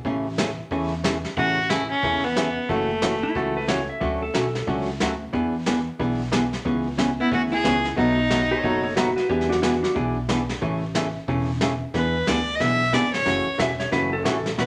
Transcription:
0.05 A1 C#3 E3 A3 C#4 G#4, brush sweep, kick
0.38 C#3 E3 A3 C#4 G#4, snare, hi-hat pedal
0.71 E2 C#3 E3 A3 C#4 G#4, brush sweep, kick
1.04 C#3 E3 A3 C#4 G#4, snare, hi-hat pedal
1.24 snare
1.36 A1 C#3 E3 A3 C#4 F#4 G#4, brush sweep, kick
1.70 C#3 E3 A3 C#4 E4 G#4, snare, hi-hat pedal
1.90 C#4
2.03 E2 C#3 E3 A3 C#4 G#4, brush sweep, kick
2.24 B3
2.36 C#3 E3 A3 C#4 G#4, snare, hi-hat pedal
2.69 F#1 C#3 E3 A3 C#4 F#4, brush sweep, kick
3.02 C#3 E3 A3 C#4 F#4, snare, hi-hat pedal
3.23 E4
3.35 C#2 C#3 E3 A3 C#4 F#4 A4, brush sweep, kick
3.57 B4
3.68 C#3 E3 A3 C#4 F#4 C#5, snare, hi-hat pedal
3.89 E5
4.00 D2 D3 F#3 A3 C#4 F#4, brush sweep, kick
4.22 A4
4.34 B1 D3 F#3 A3 C#4 F#4, snare, hi-hat pedal
4.55 snare
4.67 C#2 D3 F#3 A3 C#4 F#4, brush sweep, kick
5.00 D2 D3 F#3 A3 C#4 F#4, snare, hi-hat pedal
5.33 E2 E3 B3 D4 G#4, brush sweep, kick
5.66 E3 B3 D4 G#4, snare, hi-hat pedal
5.99 B1 E3 B3 D4 G#4, brush sweep, kick
6.32 E3 B3 D4 G#4, snare, hi-hat pedal
6.53 snare
6.65 C#2 C#3 E3 B3 C#4 G#4, brush sweep, kick
6.98 C#3 E3 B3 C#4 G#4, snare, hi-hat pedal
7.20 B3 E4
7.31 D2 C#3 E3 B3 C#4 F#4 G#4, brush sweep, kick
7.52 E4 G#4
7.64 C#2 C#3 E3 B3 C#4 G#4, snare, hi-hat pedal
7.85 snare
7.97 B1 B2 F#3 A3 B3 D#4 F#4, brush sweep, kick
8.30 B2 F#3 A3 D#4 F#4, snare, hi-hat pedal
8.51 A4 C#5
8.63 F#1 B2 F#3 A3 D#4 F#4 A4 C#5, brush sweep, kick
8.83 A4 C#5
8.96 B2 F#3 A3 D#4 F#4 B4, snare, hi-hat pedal
9.16 F#4 B4, snare
9.29 E2 E3 B3 D4 G4 G#4 B4, brush sweep, kick
9.41 snare
9.49 D4 F#4, snare
9.62 E3 B3 D4 F#4 G#4, snare, hi-hat pedal
9.83 D4 F#4, snare
9.95 B1 E3 B3 D4 G#4, brush sweep, kick
10.29 E3 B3 D4 G#4, snare, hi-hat pedal
10.49 snare
10.61 A1 C#3 E3 A3 C#4 G#4, brush sweep, kick
10.95 C#3 E3 A3 C#4 G#4, snare, hi-hat pedal
11.28 E1 C#3 E3 A3 C#4 G#4, brush sweep, kick
11.61 C#3 E3 A3 C#4 G#4, snare, hi-hat pedal
11.94 E2 E3 B3 D4 G#4 B4, brush sweep, kick, snare
12.27 D2 E3 B3 D4 G#4 D5, kick, snare, hi-hat pedal
12.55 D#5
12.60 B1 E3 B3 D4 G#4 E5, brush sweep, kick, snare
12.93 G#1 E3 B3 D4 G#4 D5, kick, snare, hi-hat pedal
13.13 C#5, snare
13.25 F#1 C#3 E3 A3 C#4 F#4, brush sweep, kick, snare
13.46 muted upright bass stroke
13.58 E1 C#3 E3 A3 C#4 F#4 E5, kick, snare, hi-hat pedal
13.80 C#5, snare
13.92 F#1 C#3 E3 A3 C#4 F#4 B4, brush sweep, kick, snare
14.13 A4
14.25 A1 C#3 E3 A3 C#4 F#4 A4, kick, snare, hi-hat pedal
14.46 snare
14.58 B1 B2 F#3 A3 D4 F#4 B4, brush sweep, kick, snare

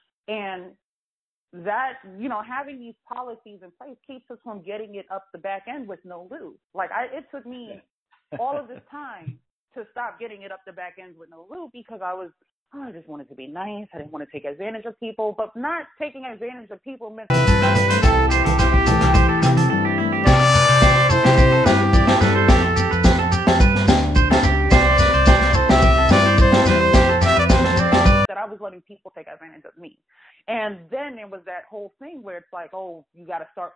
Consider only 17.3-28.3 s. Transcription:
Already playing: C3 E3 A3 C4 B4 E5
17.34 closed hi-hat, high conga
17.47 G2 E4 A4, kick, closed hi-hat, shekere
17.62 C5, cross-stick, low agogo
17.75 G3 B4, closed hi-hat, low conga, shekere
17.90 A3 C5, closed hi-hat
18.02 C2 C3 E4 A4, kick, cross-stick, closed hi-hat, low agogo, shekere
18.29 G4 C5, closed hi-hat, shekere
18.33 C4
18.45 C2 A4, closed hi-hat, high conga
18.59 E4 C5, kick, cross-stick, closed hi-hat, low agogo, shekere
18.73 G4, kick
18.86 E3 A3 A4, closed hi-hat, high conga, low conga, shekere
19.01 C2, cross-stick, closed hi-hat, low conga, low agogo
19.14 E4 C5, kick, closed hi-hat, shekere
19.29 A4
19.42 C3 C4, muted clean electric guitar stroke, cross-stick, closed hi-hat, high conga, low agogo, shekere
19.57 A4, closed hi-hat, high conga
19.70 G2 E4 A4
19.85 G4
19.98 A3 E4
20.12 G4
20.25 C3 D5, muted clean electric guitar stroke, kick, snare, crash, low agogo, shekere
20.54 C4 B4, shekere
20.68 C3 C5, shekere
20.82 E3 C5, kick, snare, low agogo, shekere
21.09 E4 A4 C5, shekere
21.24 C3 G4, snare, low agogo
21.38 G2 C4 G4, kick, shekere
21.52 A4
21.65 G2 E4 G4 B4, snare, low agogo, shekere
21.93 E3 D5, kick, shekere
22.07 A4, snare, low agogo
22.21 G2 G3 A4 B4, snare, shekere
22.35 C5
22.48 F2 G4, kick, snare, low agogo, shekere
22.63 A4
22.76 C4 G4, shekere
22.91 F2 B4, shekere
23.04 F3, kick, snare, low agogo, shekere
23.19 A4
23.32 G4, shekere
23.47 F2 A4, snare, low agogo
23.60 G2 B4, kick, shekere
23.75 snare
23.88 D2 D4, muted clean electric guitar stroke, snare, low agogo, shekere
24.15 D3 C5, kick, shekere
24.30 A4, snare, low agogo
24.43 C#2 G4, shekere
24.71 C2 C3 C5 D5, kick, snare, low agogo, shekere
24.98 C4 B4, snare, shekere
25.13 C2 C5, shekere
25.26 E3 C5, kick, snare, low agogo, shekere
25.41 snare
25.53 E4 A4 C5, shekere
25.69 C2 G4 E5, snare, low agogo
25.82 G2 C4 G4, kick, shekere
25.98 A4
26.09 G2 E4 B4 D5, snare, low agogo, shekere
26.26 C5
26.38 E3 C5 D5, kick, shekere
26.52 A4, snare, low agogo
26.65 E2 G3 B4 C5, snare, shekere
26.81 C5
26.93 F2 G4, kick, snare, low agogo, shekere
27.09 A4
27.21 C4 G4, snare, shekere
27.26 E5
27.36 F2 B4 D5, shekere
27.50 E2 C5, kick, snare, low agogo, shekere
27.64 A4, snare
27.77 F2 C4 D5, shekere
27.92 F2 A4, snare, low agogo, shekere
28.05 G2 B4, kick, shekere

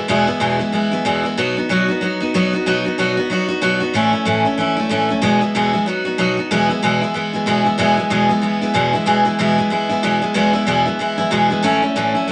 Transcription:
0.08 E2 B2 E3 G#3 B3 E4
0.27 E3 G#3 B3 E4
0.40 E2 B2 E3 G#3 B3 E4
0.59 E3 G#3 B3 E4
0.72 E3 G#3 B3 E4
0.91 E3 G#3 B3 E4
1.05 E2 B2 E3 G#3 B3 E4
1.23 E3 G#3 B3 E4
1.37 B2 F#3 B3 D#4 F#4
1.57 B3 D#4 F#4
1.69 B2 F#3 B3 D#4 F#4
1.88 B3 D#4 F#4
2.01 F#3 B3 D#4 F#4
2.20 B3 D#4 F#4
2.34 B2 F#3 B3 D#4 F#4
2.53 B3 D#4 F#4
2.66 B2 F#3 B3 D#4 F#4
2.85 B3 D#4 F#4
2.98 B2 F#3 B3 D#4 F#4
3.17 B3 D#4 F#4
3.30 F#3 B3 D#4 F#4
3.48 B3 D#4 F#4
3.62 B2 F#3 B3 D#4 F#4
3.80 B3 D#4 F#4
3.94 A2 E3 A3 C#4 E4
4.13 A3 C#4 E4
4.25 A2 E3 A3 C#4 E4
4.45 A3 C#4 E4
4.58 E3 A3 C#4 E4
4.76 A3 C#4 E4
4.89 A2 E3 A3 C#4 E4
5.09 A3 C#4 E4
5.22 E2 B2 E3 G#3 B3 E4
5.41 E3 G#3 B3 E4
5.55 E2 B2 E3 G#3 B3 E4
5.73 E3 G#3 B3 E4
5.86 F#3 B3 D#4 F#4
6.05 B3 D#4 F#4
6.18 B2 F#3 B3 D#4 F#4
6.37 B3 D#4 F#4
6.51 E2 B2 E3 G#3 B3 E4
6.69 E3 G#3 B3 E4
6.82 E2 B2 E3 G#3 B3 E4
7.01 E3 G#3 B3 E4
7.14 E3 G#3 B3 E4
7.33 E3 G#3 B3 E4
7.46 E2 B2 E3 G#3 B3 E4
7.64 E3 G#3 B3 E4
7.78 E2 B2 E3 G#3 B3 E4
7.97 E3 G#3 B3 E4
8.10 E2 B2 E3 G#3 B3 E4
8.29 E3 G#3 B3 E4
8.42 E3 G#3 B3 E4
8.61 E3 G#3 B3 E4
8.74 E2 B2 E3 G#3 B3 E4
8.93 E3 G#3 B3 E4
9.06 E2 B2 E3 G#3 B3 E4
9.25 E3 G#3 B3 E4
9.39 E2 B2 E3 G#3 B3 E4
9.58 E3 G#3 B3 E4
9.70 E3 G#3 B3 E4
9.89 E3 G#3 B3 E4
10.03 E2 B2 E3 G#3 B3 E4
10.22 E3 G#3 B3 E4
10.34 E2 B2 E3 G#3 B3 E4
10.53 E3 G#3 B3 E4
10.67 E2 B2 E3 G#3 B3 E4
10.86 E3 G#3 B3 E4
10.99 E3 G#3 B3 E4
11.18 E3 G#3 B3 E4
11.31 E2 B2 E3 G#3 B3 E4
11.50 E3 G#3 B3 E4
11.63 A2 E3 A3 C#4 E4
11.82 A3 C#4 E4
11.96 A2 E3 A3 C#4 E4
12.15 A3 C#4 E4
12.28 E3 A3

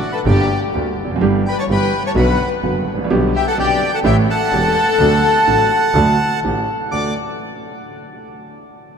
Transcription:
Already playing: D5 F#5
0.12 A4 B4 A5 B5
0.17 F#5
0.25 G1 G2 D3 G3 A#3 G4 D5 G5
0.73 D2 D3 G3 A#3 G4
0.97 F1
1.05 E2
1.11 F2
1.16 F#2
1.21 G1 G2 E3 G3 B3 G4
1.46 B4 G5 B5
1.58 C#5 A5 C#6
1.68 G1 G2 E3 G3 B3 G4 B4 G5 B5
2.05 C#5 A5 C#6
2.15 B1 B2 D3 F#3 B3 F#4 B4 F#5 B5
2.62 F#1 F#2 D3 F#3 B3 F#4
2.86 A1
2.94 G#1
2.98 A1
3.04 A#1
3.10 B1 B2 D3 G3 B3 G4
3.34 G4 E5 G5
3.46 A4 F#5 A5
3.58 B1 B2 D3 G3 B3 G4 D5 G5
3.91 A4 F#5 A5
4.04 A1 A2 E3 A3 C#4 G4 E5 G5
4.27 A4 F#5 A5
4.52 E1 E2 E3 A3 C#4 G4
4.99 D2 D3 F#3 A3 D4 A4
5.47 A1 A2 F#3 A3 D4 A4
5.94 D2 D3 F#3 A3 D4 A4
6.43 A1 A2 E3 A3 C#4 G4
6.90 D2 A3 D4 F#4 D5 D6

